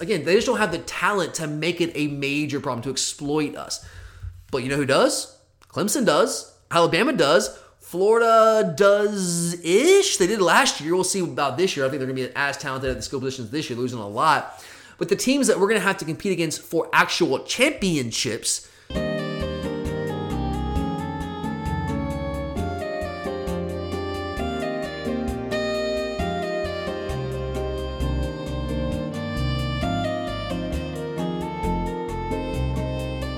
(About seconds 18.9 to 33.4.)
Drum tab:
HH |xxxxxxxx|xxxxxxxx|xxxxxxxx|xxxxxxxx|
SD |r---r-r-|--r--r--|r---r-r-|--r--r--|
BD |o--oo--o|o--oo--o|o--oo--o|o--oo--o|

HH |xxxxxxxx|xxxxxxxx|xxxxxxxx|xxxxxxxx|
SD |r---r-r-|--r--r--|r---r-r-|--r--r--|
BD |o--oo--o|o--oo--o|o--oo--o|o--oo--o|